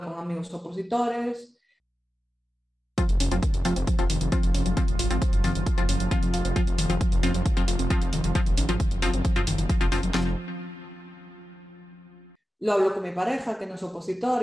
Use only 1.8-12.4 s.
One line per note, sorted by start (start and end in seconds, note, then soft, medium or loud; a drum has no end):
2.98 10.19 F3 medium
2.98 3.03 F3 medium
2.98 3.06 F3 medium
2.98 3.03 C4 medium
2.98 10.19 F4 medium
2.98 3.03 F4 loud
2.98 kick loud
2.98 closed hi-hat medium
3.09 3.17 F1 medium
3.09 closed hi-hat medium
3.20 3.28 F1 loud
3.20 3.26 C#4 medium
3.20 open hi-hat loud
3.31 3.39 F1 medium
3.31 3.37 F3 medium
3.31 3.35 F#3 medium
3.31 3.37 C4 medium
3.31 3.37 F4 medium
3.31 closed hi-hat medium
3.43 3.46 D#3 medium
3.43 kick loud
3.43 closed hi-hat medium
3.54 3.62 F1 medium
3.54 closed hi-hat medium
3.65 3.73 F1 medium
3.65 3.74 F3 medium
3.65 3.74 C4 medium
3.65 3.70 F4 loud
3.65 3.74 F4 medium
3.65 open hi-hat medium
3.76 3.84 F1 loud
3.76 3.82 C4 medium
3.76 closed hi-hat medium
3.87 3.93 F3 loud
3.87 kick loud
3.87 closed hi-hat medium
3.99 4.07 F1 medium
3.99 4.04 F3 loud
3.99 4.04 C4 medium
3.99 4.04 F4 loud
3.99 closed hi-hat medium
4.10 4.18 F1 loud
4.10 4.15 D#3 loud
4.10 open hi-hat loud
4.21 4.29 F1 medium
4.21 4.26 D#3 medium
4.21 closed hi-hat medium
4.32 4.40 F3 medium
4.32 4.74 F3 medium
4.32 4.74 C4 medium
4.32 4.74 F4 medium
4.32 kick loud
4.32 closed hi-hat medium
4.43 4.51 F1 medium
4.43 closed hi-hat medium
4.55 4.62 F1 loud
4.55 4.60 C#4 medium
4.55 open hi-hat medium
4.66 4.74 F1 medium
4.66 4.69 F#3 medium
4.66 closed hi-hat medium
4.77 4.80 D#3 medium
4.77 4.82 F3 medium
4.77 4.82 C4 medium
4.77 4.82 F4 loud
4.77 kick loud
4.77 closed hi-hat medium
4.88 4.96 D#1 medium
4.88 closed hi-hat medium
4.99 5.07 G#1 loud
4.99 5.05 F4 loud
4.99 open hi-hat loud
5.11 5.18 G#1 medium
5.11 5.16 F3 medium
5.11 5.16 C4 medium
5.11 5.16 F4 medium
5.11 closed hi-hat medium
5.22 5.27 F3 loud
5.22 kick loud
5.22 closed hi-hat medium
5.33 5.41 F#1 medium
5.33 closed hi-hat medium
5.44 5.52 F#1 loud
5.44 5.49 D#3 loud
5.44 5.53 F3 medium
5.44 5.53 C4 medium
5.44 5.53 F4 loud
5.44 open hi-hat medium
5.55 5.63 F#1 medium
5.55 5.61 D#3 medium
5.55 closed hi-hat medium
5.66 5.75 F3 medium
5.66 kick loud
5.66 closed hi-hat medium
5.78 5.86 F#1 medium
5.78 5.83 F3 loud
5.78 5.83 C4 medium
5.78 5.83 F4 loud
5.78 closed hi-hat medium
5.89 5.97 F#1 loud
5.89 5.94 C#4 medium
5.89 open hi-hat loud
6.00 6.08 F#1 medium
6.00 6.03 F#3 medium
6.00 closed hi-hat medium
6.11 6.15 D#3 medium
6.11 6.53 F3 medium
6.11 6.53 C4 medium
6.11 6.53 F4 loud
6.11 kick loud
6.11 closed hi-hat medium
6.23 6.30 F1 medium
6.23 closed hi-hat medium
6.34 6.42 F1 loud
6.34 6.39 F4 loud
6.34 open hi-hat medium
6.45 6.53 F1 medium
6.45 6.50 C4 medium
6.45 closed hi-hat medium
6.56 6.61 F3 medium
6.56 6.61 F3 loud
6.56 6.61 C4 medium
6.56 6.61 F4 loud
6.56 kick loud
6.56 closed hi-hat medium
6.67 6.75 F1 medium
6.67 closed hi-hat medium
6.78 6.86 F1 loud
6.78 6.84 D#3 loud
6.78 open hi-hat loud
6.90 6.98 F1 medium
6.90 6.95 D#3 medium
6.90 6.95 F3 medium
6.90 6.95 C4 medium
6.90 6.95 F4 medium
6.90 closed hi-hat medium
7.01 7.09 F3 medium
7.01 kick loud
7.01 closed hi-hat medium
7.12 7.20 F1 medium
7.12 closed hi-hat medium
7.23 7.31 F1 loud
7.23 7.32 F3 medium
7.23 7.32 C4 medium
7.23 7.29 C#4 medium
7.23 7.32 F4 medium
7.23 open hi-hat medium
7.34 7.42 F1 loud
7.34 7.38 F#3 medium
7.34 closed hi-hat medium
7.45 7.49 D#3 medium
7.45 kick loud
7.45 closed hi-hat medium
7.57 7.65 F1 medium
7.57 7.62 F3 loud
7.57 7.62 C4 medium
7.57 7.62 F4 loud
7.57 closed hi-hat medium
7.68 7.76 F1 loud
7.68 7.73 F4 loud
7.68 open hi-hat loud
7.79 7.87 F1 medium
7.79 7.85 C4 medium
7.79 closed hi-hat medium
7.90 7.96 F3 loud
7.90 8.32 F3 medium
7.90 8.32 C4 medium
7.90 8.32 F4 loud
7.90 kick loud
7.90 closed hi-hat medium
8.02 8.09 F1 medium
8.02 closed hi-hat medium
8.13 8.21 F1 loud
8.13 8.18 D#3 loud
8.13 open hi-hat loud
8.24 8.32 F1 medium
8.24 8.29 D#3 medium
8.24 closed hi-hat medium
8.35 8.41 F3 medium
8.35 8.43 F3 medium
8.35 8.41 C4 medium
8.35 8.41 F4 loud
8.35 kick loud
8.35 closed hi-hat medium
8.46 8.54 D#1 medium
8.46 closed hi-hat medium
8.58 8.66 G#1 loud
8.58 8.63 C#4 medium
8.58 open hi-hat loud
8.69 8.77 G#1 medium
8.69 8.74 F3 medium
8.69 8.72 F#3 medium
8.69 8.74 C4 medium
8.69 8.74 F4 medium
8.69 closed hi-hat medium
8.80 8.83 D#3 medium
8.80 kick loud
8.80 closed hi-hat medium
8.91 8.99 F#1 medium
8.91 closed hi-hat medium
9.02 9.10 F#1 loud
9.02 9.11 F3 medium
9.02 9.11 C4 medium
9.02 9.11 F4 loud
9.02 9.08 F4 loud
9.02 open hi-hat medium
9.14 9.21 F#1 medium
9.14 9.19 C4 medium
9.14 closed hi-hat medium
9.25 9.30 F3 loud
9.25 kick loud
9.25 closed hi-hat medium
9.36 9.44 F#1 medium
9.36 9.41 F3 loud
9.36 9.41 C4 medium
9.36 9.41 F4 loud
9.36 closed hi-hat medium
9.47 9.55 F#1 loud
9.47 9.52 D#3 loud
9.47 open hi-hat loud
9.58 9.66 F#1 medium
9.58 9.64 D#3 medium
9.58 closed hi-hat medium
9.69 9.78 F3 medium
9.69 kick loud
9.69 closed hi-hat medium
9.81 9.89 F1 medium
9.81 9.86 F3 loud
9.81 9.86 C4 medium
9.81 9.86 F4 loud
9.81 closed hi-hat medium
9.92 10.00 F1 loud
9.92 10.01 F3 loud
9.92 10.01 C4 medium
9.92 9.97 C#4 medium
9.92 10.01 F4 loud
9.92 open hi-hat loud
10.03 10.11 F1 medium
10.03 10.06 F#3 medium
10.03 closed hi-hat medium
10.14 10.35 F1 medium
10.14 10.35 F3 medium
10.14 10.31 F3 medium
10.14 10.31 C4 medium
10.14 10.31 F4 loud
10.14 snare loud